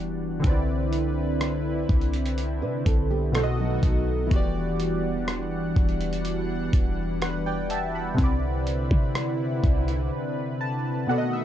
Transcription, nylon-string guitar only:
2.62 D4 B4
2.86 C4 A4
3.10 B3 G4
3.35 A3 F#4
3.59 F#3 D#4

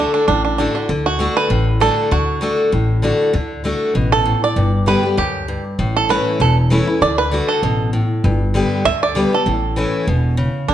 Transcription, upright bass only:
0.28 A1
0.89 D2
1.50 A1
2.11 D2
2.73 A1
3.34 D2
3.95 A1
4.56 G1
5.17 D2
5.79 A1
6.40 E1
7.01 D2
7.63 A1
8.24 G1
8.85 D2
9.46 A1
10.07 E1
10.69 D2

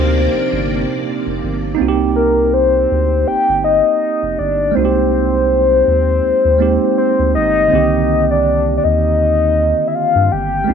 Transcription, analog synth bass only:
Already playing: D2
0.32 G1
0.53 G1
1.27 F1
1.44 G1
1.80 C2
2.91 D2
3.29 G1
3.49 G1
4.23 F1
4.40 G1
4.77 C2
5.88 D#2
6.25 D#2
6.45 D#2
7.19 D2
7.36 G1
7.73 C2
8.84 D#2
10.16 G2
10.33 G1
10.69 C2

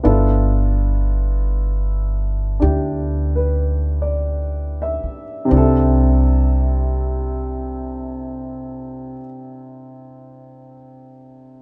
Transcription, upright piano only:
0.03 B3 D4 E4 F4 A4
2.60 D4 E4 G4
3.36 B4
4.02 D5
4.82 E5
5.45 C3 C4
5.51 D4 E4
5.57 A4

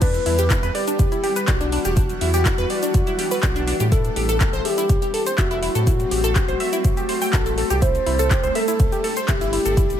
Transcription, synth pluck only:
0.02 D4
0.26 E4
0.39 G4
0.50 E4
0.63 B4
0.75 D5
0.88 D4
1.12 E4
1.24 G4
1.36 B4
1.48 D5
1.61 D4
1.72 D4
1.85 G4
1.97 D4
2.21 E4
2.34 G4
2.46 E4
2.58 B4
2.70 D5
2.83 D4
3.07 E4
3.19 G4
3.31 B4
3.43 D5
3.56 D4
3.67 D4
3.80 G4
3.92 E4
4.16 G4
4.29 A4
4.41 G4
4.53 C5
4.65 E5
4.78 E4
5.02 G4
5.14 A4
5.26 C5
5.38 E5
5.51 E4
5.63 E4
5.75 A4
5.87 E4
6.11 G4
6.24 A4
6.36 G4
6.48 C5
6.60 E5
6.73 E4
6.97 G4
7.09 C5
7.22 G5
7.33 A4
7.46 A4
7.58 A4
7.70 G4
7.82 E4
8.06 E4
8.19 A4
8.31 G4
8.44 C5
8.55 E5
8.68 E4
8.92 G4
9.04 A4
9.17 C5
9.28 E5
9.41 E4
9.53 E4
9.65 A4
9.77 E4

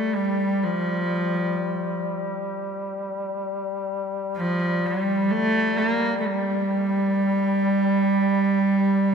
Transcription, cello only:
Already playing: A3
0.15 G3
0.64 F3
4.37 F3
4.86 G3
5.31 A3
5.78 A#3
6.20 A3
6.27 G3

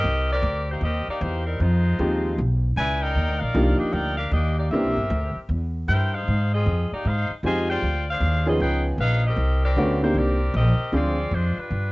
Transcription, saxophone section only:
Already playing: C4 G4 A#4 D#5
0.33 C4 G4 A#4 D5
0.72 A#3 D#4 G4 C5
0.84 C4 G4 A#4 D#5
1.09 A#3 D#4 G4 D5
1.22 A#3 D#4 G4 C5
1.45 G3 C4 D#4 A#4
1.61 G#3 D#4 F4 C5
2.77 E4 B4 D5 G#5
3.02 D#4 A#4 D5 G5
3.40 D#4 A#4 D5 F5
3.78 A#3 D4 G4 D#5
3.93 D#4 A#4 D5 G5
4.18 D4 G4 A#4 F5
4.33 A#3 D4 G4 D#5
4.58 A#3 D#4 G4 D5
4.71 C4 G4 A#4 E5
5.89 E4 A#4 C5 G5
6.14 D#4 G#4 C5 F5
6.54 C4 F4 G#4 D#5
6.94 A#3 D#4 G4 D5
7.07 D#4 G#4 C5 F5
7.46 F4 C5 D#5 G#5
7.70 F4 C5 D5 G5
8.11 D4 G#4 C5 F5
8.49 C4 F4 G#4 D#5
8.61 D#4 G#4 B4 G5
9.01 D#4 G#4 B4 F5
9.27 C4 G4 A#4 D#5
9.64 C4 G4 A#4 D5
10.04 A#3 D#4 G4 C5
10.17 C4 G4 A#4 D5
10.56 C4 G4 A#4 D#5
10.95 C4 F4 G#4 D5
11.34 G#3 D4 F4 C5
11.59 G3 D4 F4 B4

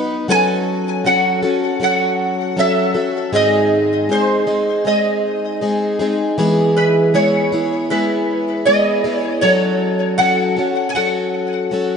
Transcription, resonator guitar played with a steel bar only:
0.30 G#5
1.06 F#5
1.83 F#5
2.59 E5
3.35 D#5
4.12 C5
4.87 D#5
6.77 B4
7.15 C#5
7.90 B4
8.65 D#5
9.19 C#5
9.41 C#5
10.18 F#5
10.89 G#5
10.95 F#5

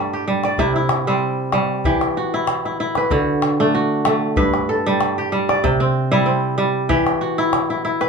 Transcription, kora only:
Already playing: G2 G3 A3 D4 A4 B4
0.13 G4
0.28 G3
0.45 D5
0.59 C3 E4
0.76 E4
1.07 G3 C4
1.53 G3
1.85 E3 G4
2.17 F#4
2.34 E4
2.65 E4
2.80 E4
2.97 B4
3.11 D3 F#4
3.60 A3 D4
3.75 F#4
4.06 A3
4.37 G2 B4
4.69 A4
4.86 G3
5.18 G4
5.32 G3
5.49 D5
5.64 C3
5.80 C4
6.12 G3 E4
6.26 C4
6.58 G3
6.89 E3 G4
7.21 F#4
7.38 E4
7.70 E4
7.85 E4
8.01 B4

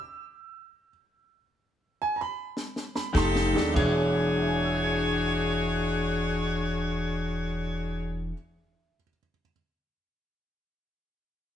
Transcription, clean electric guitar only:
3.13 F3 A3 D#4 G4
3.74 E3 D4 G#4
3.78 C#5

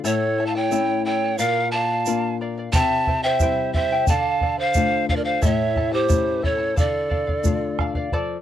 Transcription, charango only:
0.04 E4 A4 C#5 E5 A5
0.38 E4 A4 E5 A5
0.55 E4 A4 A5
0.71 E4 A4 E5 A5
1.06 E4 A4 E5 A5
1.24 E4 A4 A5
1.39 A#4 D5 F5
1.73 A#4 D5 F5
1.90 D5 F5
2.06 A#4 D5 F5
2.41 A#4 D5 F5
2.58 D5 F5
2.74 E4 G4 C5 E5 G5
3.07 E4 C5 E5 G5
3.24 E4 C5 G5
3.41 E4 C5 E5 G5
3.75 E4 C5 E5 G5
3.92 E4 C5 G5
4.09 A4 D5 F5
4.42 A4 D5 F5
4.58 D5 F5
4.75 A4 D5 F5
5.09 A4 D5 F5
5.26 D5 F5
5.42 E4 A4 C#5 E5 A5
5.76 E4 A4 E5 A5
5.92 E4 A4 A5
6.08 E4 A4 E5 A5
6.42 E4 A4 E5 A5
6.59 E4 A4 A5
6.76 A4 D5 F5
7.09 A4 D5 F5
7.27 D5 F5
7.45 A4 D5 F5
7.79 A4 D5 F5
7.95 D5 F5
8.13 A4 D5

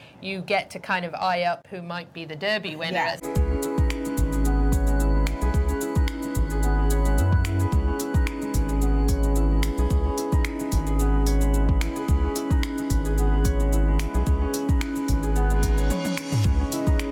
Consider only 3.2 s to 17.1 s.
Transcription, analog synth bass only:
3.36 C#2
4.18 G#1
5.42 B1
5.54 C#2
6.36 G#1
7.18 F#2
7.72 C#2
8.54 G#1
9.78 B1
9.91 C#2
10.73 G#1
12.09 C#2
12.90 G#1
14.14 B1
14.27 C#2
15.09 G#1
16.45 C#2

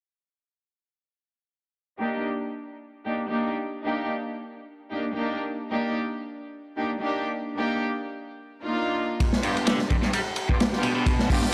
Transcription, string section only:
1.99 A#3 D4 D#4 G4
3.05 A#3 D4 D#4 G4
3.28 A#3 D4 D#4 G4
3.85 A#3 D4 D#4 G4
4.91 A#3 D4 D#4 G4
5.14 A#3 D4 D#4 G4
5.71 A#3 D4 D#4 G4
6.76 A#3 D4 D#4 G4
7.00 A#3 D4 D#4 G4
7.57 A#3 D4 D#4 G4
8.63 A#3 D4 D#4 F4
9.43 B3 D4 F4 G4
10.49 B3 D4 F4 G4
10.72 B3 D4 F4 G4
11.29 B3 D4 F4 G4

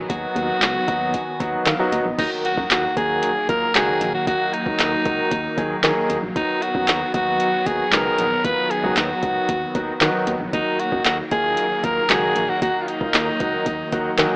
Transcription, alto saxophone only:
0.10 F#4
2.19 D#4
2.45 F#4
2.71 F#4
2.97 G#4
3.49 A#4
3.75 G#4
4.14 F#4
4.27 F#4
4.53 D#4
6.36 D#4
6.62 F#4
7.14 F#4
7.66 G#4
7.92 A#4
8.45 B4
8.71 G#4
8.97 F#4
10.53 D#4
10.79 F#4
11.06 F#4
11.32 G#4
11.84 A#4
12.10 G#4
12.49 F#4
12.62 F#4
12.81 F4
12.88 D#4

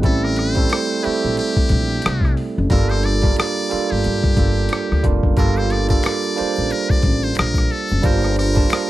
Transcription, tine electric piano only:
0.02 G3 A3 C4 E4 A4
0.55 G3 A3 C4 E4 A4
1.03 G3 A3 C4 E4 A4
2.70 G3 A#3 D4 F4 A4
3.22 G3 A#3 D4 F4 A#4
3.69 G3 A#3 D4 F4 A4
4.36 G3 A#3 D4 F4 A4
5.03 G3 A#3 D4 F4 G4
5.37 G3 A#3 D4 F4 A4
5.88 G3 A#3 D4 F4 A4
6.36 G3 A#3 D4 F4 C5
8.03 G3 A#3 D4 F4 C5
8.54 G3 A#3 D4 F4 A5

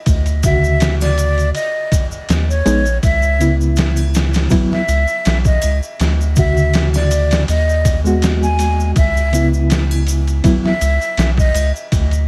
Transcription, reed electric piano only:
0.43 C#3 D3 F#4
2.66 G#3 B3 D#4
3.39 C#3 B3 E4
4.50 F#3 B3 E4
6.36 C#3 D3 F#4
8.04 G#3 B3 F#4
9.32 C#3 B3 E4
10.43 F#3 B3 E4

